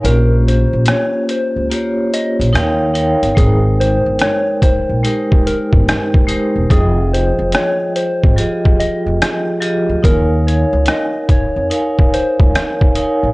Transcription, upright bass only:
X:1
M:4/4
L:1/16
Q:"Swing 16ths" 1/4=72
K:Bbdor
V:1 name="Upright bass" clef=bass
B,,,3 B,,, z3 D,, z3 B,,, E,,3 G,,, | A,,,3 G,,, z3 B,,, z3 G,,, z3 =E,,, | F,,,3 F,,, z3 A,,, z3 F,,, z3 =D,, | E,,3 D,, z3 F,, z3 D,, z3 =A,,, |]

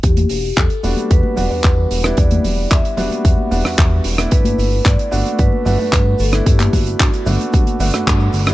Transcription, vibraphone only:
X:1
M:4/4
L:1/8
Q:1/4=112
K:Em
V:1 name="Vibraphone"
G2 z2 B4 | d2 e4- e z | B2 d2 B B2 A | G F6 z |]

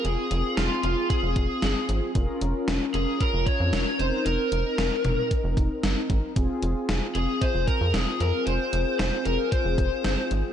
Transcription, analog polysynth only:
X:1
M:4/4
L:1/8
Q:1/4=114
K:Fm
V:1 name="Analog polysynth"
[CFA]8 | [DFB]6- [DFB] [CEB]- | [CEB]8 | [CFA]8- |
[CFA]8 |]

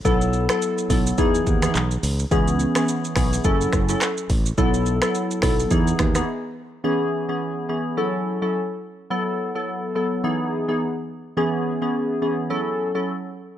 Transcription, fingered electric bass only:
X:1
M:4/4
L:1/16
Q:"Swing 16ths" 1/4=106
K:C#m
V:1 name="Fingered electric bass" clef=bass
B,,,4 z2 B,,,2 E,,2 D,,2 B,,,2 C,,2 | C,,3 z3 B,,,2 F,,,2 F,,,2 z2 A,,,2 | B,,,4 z2 B,,,2 E,,2 D,,2 z4 | z16 |
z16 | z16 |]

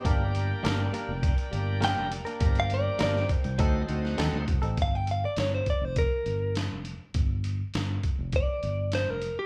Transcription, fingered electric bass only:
X:1
M:4/4
L:1/16
Q:1/4=101
K:Gm
V:1 name="Fingered electric bass" clef=bass
G,,,4 G,,,2 z F,,,2 z G,,,3 F,,,2 z | G,,,4 G,,,2 z C,, D,,2 D,,2 E,, D,, C,, A,,, | G,,,4 G,,,2 z F,,,2 z G,,,3 F,,,2 z | G,,,4 G,,,2 z F,,,2 z G,,,3 F,,,2 z |]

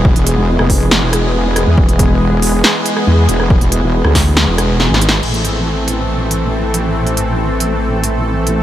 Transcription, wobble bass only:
X:1
M:4/4
L:1/16
Q:1/4=139
K:Am
V:1 name="Wobble bass" clef=bass
E,,, E,,,2 E,,,2 F,,,4 E,,,6 E,, | E,,,8 z4 E,,2 E,,,2- | E,,, E,,,2 E,,,2 D,,4 E,,,4 ^G,,,3 | A,,,16- |
A,,,16 |]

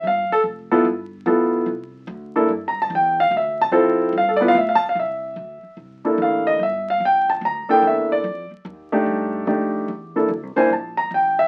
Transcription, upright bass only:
X:1
M:4/4
L:1/8
Q:"Swing" 1/4=146
K:Cmix
V:1 name="Upright bass" clef=bass
G,,, z F,,,2 G,,,2 A,,,2 | C,,2 D,,2 G,,2 E,,2 | D,,2 F,,2 G,,2 A,, z | C,,2 D,, z C,,2 A,,,2 |
G,,,2 B,,,2 D,, z E,,2 | F,, z _E,,2 G,,2 F,,2 | E,,2 (3D,, C,, B,,, B,,,2 A,,,2 |]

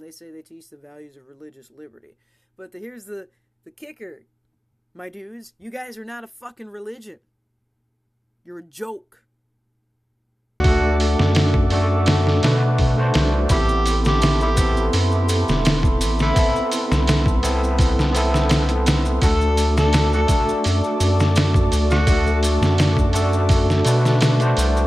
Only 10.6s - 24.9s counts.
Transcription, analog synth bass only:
X:1
M:4/4
L:1/16
Q:1/4=84
K:Dmix
V:1 name="Analog synth bass" clef=bass
D,,3 F,,6- F,, B,,4 C,,2 | A,,,8 F,,3 E,,,3 A,,,2 | z3 C,,12- C,, | D,,6 z2 F,, z F,,4 D,,2- |
D,,3 F,,6- F,, B,,4 C,,2 |]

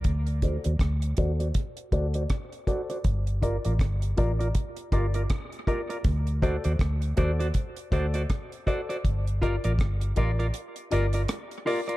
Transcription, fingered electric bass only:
X:1
M:4/4
L:1/16
Q:"Swing 16ths" 1/4=80
K:Gm
V:1 name="Fingered electric bass" clef=bass
D,,3 E,, D,,2 E,,2 z2 D,,2 z4 | G,,,3 A,,, G,,,2 A,,,2 z2 G,,,2 z4 | D,,3 E,, D,,2 E,,2 z2 D,,2 z4 | G,,,3 A,,, G,,,2 A,,,2 z2 G,,,2 z4 |]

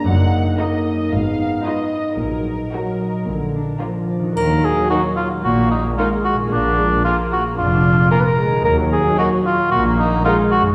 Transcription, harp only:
X:1
M:4/4
L:1/8
Q:1/4=112
K:Ebm
V:1 name="Harp"
[G,,B] E B e A,, E c e | B,, E B e B,, =D B =d | [E,EGB]8 | [B,,FAB]8 |
[E,EGB]8 |]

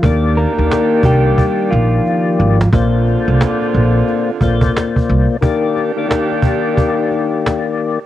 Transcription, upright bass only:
X:1
M:4/4
L:1/16
Q:"Swing 16ths" 1/4=89
K:Eb
V:1 name="Upright bass" clef=bass
E,,3 E,, z2 C,,2 z2 B,,,2 z2 A,,,2 | B,,,3 C,, z2 B,,,2 z2 B,,,2 z2 C,, z | z16 |]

